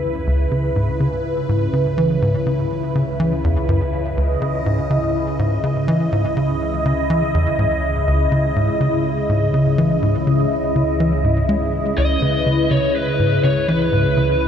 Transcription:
Already playing: C#2 C#3 E4 B4
0.27 C#2
0.52 C#3
0.76 G#2
1.00 C#3
1.49 G#2
1.73 C#3
1.98 E3
2.22 G#2
2.47 C#3
2.95 C#3
3.20 E3
3.44 E2
3.69 F#2
4.17 C#2 D#5
4.42 C#3
4.66 G#2
4.91 C#3
5.39 G#2
5.64 C#3
5.88 E3
6.12 G#2
6.37 C#3
6.86 C#3
7.10 E3
7.34 E2
7.59 G#2
8.08 C#2
8.32 C#3
8.56 G#2
8.81 C#3
9.29 G#2
9.54 C#3
9.78 E3
10.02 G#2
10.27 C#3
10.76 C#3
11.00 E3
11.25 G#2
11.49 G#3
11.98 C#2 B4 D#5
12.22 C#3
12.46 C#3
12.71 C#3 C#5
12.95 B4
13.20 G#2
13.44 C#3 C#5
13.68 E3 B4
13.93 G#2
14.17 C#3

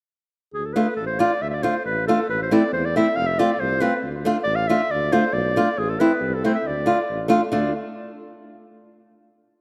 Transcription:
0.53 D2 G#4
0.65 A4
0.74 A3 D4 F4 B4
0.96 A1 A4
1.06 C5
1.19 A3 D4 F4 D5
1.41 D2 E5
1.50 D5 E5
1.63 A3 D4 F4 C5
1.85 A1 B4
2.07 A3 D4 F4 A4
2.29 A1 B4
2.43 C5
2.51 A3 C4 E4 D5
2.73 E2 C5
2.85 D5
2.96 A3 C4 E4 E5
3.16 F1 F5
3.27 E5
3.39 A3 C4 F4 D5
3.59 C2 C5
3.80 A3 C4 F4 B4
4.03 D2
4.25 A3 D4 F4
4.44 A1 D5
4.56 F5
4.68 A3 D4 F4 E5
4.90 D2 D5
5.12 A3 D4 F4 C5
5.33 B1 D5
5.56 A3 D4 F4
5.77 A1 G#4
5.89 A4
6.00 A3 C4 E4 B4
6.21 C2
6.34 A4
6.44 A3 C4 E4 C5
6.55 E5
6.65 D2 D5
6.86 A3 D4 F4
7.09 A1
7.28 A3 D4 F4
7.52 D2 A3 D4 F4 D5

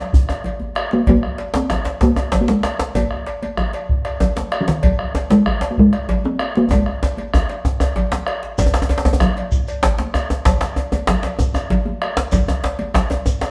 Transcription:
Already playing: G#3
0.13 bombo rim, bombo low, high conga, djembe bass
0.29 bombo rim, cowbell, djembe tone
0.44 bombo rim, cowbell, high conga, low conga, djembe bass
0.60 high conga, djembe bass
0.75 bombo rim, cowbell, djembe slap
0.91 A#3, djembe slap, high conga
1.06 A#3, bombo low, cowbell, djembe slap, high conga, djembe bass, low conga
1.23 bombo rim
1.38 cowbell, djembe slap
1.54 C4, cowbell, djembe slap, high conga, djembe tone
1.70 bombo rim, djembe slap, low conga, djembe bass
1.85 cowbell, djembe slap
2.01 A#3, bombo low, djembe slap
2.16 bombo rim, cowbell, djembe tone
2.32 cowbell, djembe slap, high conga, low conga, djembe bass
2.41 A#3
2.48 G#3, djembe slap, djembe tone, high conga
2.63 bombo rim, cowbell, djembe slap
2.79 djembe slap, high conga
2.95 A#3, bombo low, cowbell, djembe slap, high conga, djembe tone, djembe bass, low conga
3.11 bombo rim, djembe slap
3.26 cowbell, djembe slap
3.42 cowbell, djembe tone, high conga
3.57 bombo rim, djembe bass, low conga
3.73 cowbell, djembe slap
3.89 bombo low
4.05 bombo rim, cowbell
4.20 cowbell, djembe slap, high conga, djembe tone, djembe bass, low conga
4.36 djembe slap, djembe tone, high conga
4.52 bombo rim, cowbell
4.61 F3
4.68 D#3, djembe slap
4.83 bombo low, cowbell, djembe slap, high conga, djembe bass, low conga
4.99 bombo rim, djembe slap
5.15 cowbell, djembe slap, djembe tone
5.30 G#3, cowbell, djembe slap, high conga, djembe tone
5.46 bombo rim, djembe bass, low conga
5.61 cowbell, djembe slap
5.71 A#3
5.78 G#3, bombo low
5.93 bombo rim, cowbell
6.09 cowbell, djembe slap, high conga, djembe bass, low conga
6.24 C4, high conga, djembe tone
6.39 bombo rim, cowbell
6.55 A#3, djembe slap, high conga
6.70 G#3, bombo low, cowbell, djembe slap, high conga, djembe tone, low conga, djembe bass
6.86 bombo rim
7.02 bombo rim, cowbell, djembe slap, high conga, djembe tone
7.17 cowbell, high conga, djembe tone
7.34 bombo rim, djembe tone, low conga, djembe bass
7.49 bombo rim, cowbell, djembe slap, high conga
7.65 bombo low, djembe tone
7.80 bombo rim, cowbell, djembe tone, high conga
7.96 cowbell, djembe slap, high conga, djembe bass, low conga
8.12 bombo rim, djembe slap, djembe tone, high conga
8.27 bombo rim, cowbell
8.43 djembe slap
8.58 bombo low, cowbell, djembe slap, high conga, djembe tone, low conga, djembe bass, shekere
8.66 djembe tone
8.74 bombo rim, djembe slap, shekere
8.82 djembe tone
8.89 cowbell, djembe slap, djembe tone
8.98 djembe slap
9.05 cowbell, djembe tone, high conga
9.13 djembe tone
9.20 bombo rim, djembe slap, djembe bass, low conga
9.37 cowbell, djembe slap
9.52 bombo low, shekere
9.68 cowbell, shekere
9.83 cowbell, djembe slap, high conga, low conga, djembe bass
9.98 djembe slap, djembe tone, high conga
10.14 bombo rim, cowbell, djembe tone, shekere
10.30 djembe slap, djembe tone, high conga
10.45 bombo low, cowbell, djembe slap, high conga, djembe bass, low conga, shekere
10.61 bombo rim, djembe slap, shekere
10.76 cowbell, djembe tone
10.92 cowbell, djembe tone, high conga
11.07 bombo rim, djembe slap, djembe bass, low conga
11.23 cowbell, djembe slap
11.39 bombo low, djembe tone, shekere
11.54 bombo rim, cowbell, djembe tone, shekere
11.70 cowbell, djembe slap, high conga, low conga, djembe bass
11.86 high conga, djembe tone
12.02 bombo rim, cowbell
12.17 djembe slap, high conga
12.32 bombo low, cowbell, djembe slap, high conga, djembe tone, djembe bass, low conga, shekere
12.48 bombo rim, djembe slap, djembe tone, shekere
12.64 cowbell, djembe slap
12.79 cowbell, high conga, djembe tone
12.94 bombo rim, djembe slap, low conga, djembe bass
13.10 cowbell, djembe slap, djembe tone
13.26 bombo low, djembe tone, shekere
13.41 bombo rim, cowbell, djembe slap, shekere

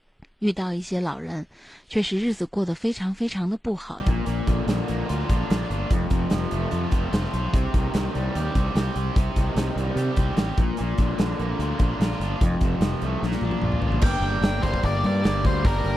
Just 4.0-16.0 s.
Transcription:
4.06 A#1 A#2, kick, closed hi-hat
4.26 A#1 A#2, closed hi-hat
4.47 A#1 D3, kick, closed hi-hat
4.67 A#1 D3, snare, closed hi-hat
4.87 A#1 A#3, closed hi-hat
5.08 D2 F4, closed hi-hat
5.29 A#1 D4, kick, closed hi-hat
5.50 A#1 F4, snare, closed hi-hat
5.70 G1 D4, closed hi-hat
5.90 F1 F2, kick, closed hi-hat
6.10 F1 C3, kick, closed hi-hat
6.30 F1 F3, snare, closed hi-hat
6.51 F1 A3, closed hi-hat
6.71 F2 F4, closed hi-hat
6.91 F1 C4, kick, closed hi-hat
7.12 F1 F4, snare, closed hi-hat
7.24 snare
7.33 B1 C4, closed hi-hat
7.53 C2 C3, kick, closed hi-hat
7.73 C2 D#3, kick, closed hi-hat
7.94 C2 D#3, snare, closed hi-hat
8.14 C2 G3, closed hi-hat
8.35 D#2 G4, closed hi-hat
8.55 C2 C4, kick, closed hi-hat
8.75 C2 G4, snare, closed hi-hat
8.96 C2 C4, closed hi-hat
9.16 C2 C3, kick, closed hi-hat
9.36 C2 D#3, kick, closed hi-hat
9.56 C2 D#3, snare, closed hi-hat
9.76 C2 G3, closed hi-hat
9.96 C3 G4, closed hi-hat
10.16 C2 C4, kick, closed hi-hat
10.37 A1 G4, snare, closed hi-hat
10.57 A#1 A#2, kick, closed hi-hat
10.77 A#1 A#2, closed hi-hat
10.98 A#1 D3, kick, closed hi-hat
11.19 A#1 D3, snare, closed hi-hat
11.39 A#1 A#3, closed hi-hat
11.59 D2 F4, closed hi-hat
11.79 A#1 D4, kick, closed hi-hat
12.00 A#1 F4, snare, closed hi-hat
12.20 G1 D4, closed hi-hat
12.41 F1 F2, kick, closed hi-hat
12.61 F1 C3, kick, closed hi-hat
12.80 F1 F3, snare, closed hi-hat
13.01 C2 A3, closed hi-hat
13.22 A#1 A#2, snare
13.32 snare
13.41 A#1 D4, high tom
13.51 high tom
13.62 A#1 F4, mid tom
13.72 mid tom
13.82 A1 D4, floor tom
13.92 floor tom
14.02 G1 G3 A#3 D4 G5, kick, crash
14.06 G4
14.20 G1, open hi-hat
14.41 G1, snare, open hi-hat
14.62 G1 G3 A#3 D4 G4 C5, kick, open hi-hat
14.74 kick
14.83 G1 D5, kick, open hi-hat
15.04 G2 D5, open hi-hat
15.23 G1 G3 A#3 D4 G4, snare, open hi-hat
15.45 D2 C5, kick, open hi-hat
15.63 G1 G3 A#3 D4 G4 A#4, kick, open hi-hat
15.84 G1, open hi-hat

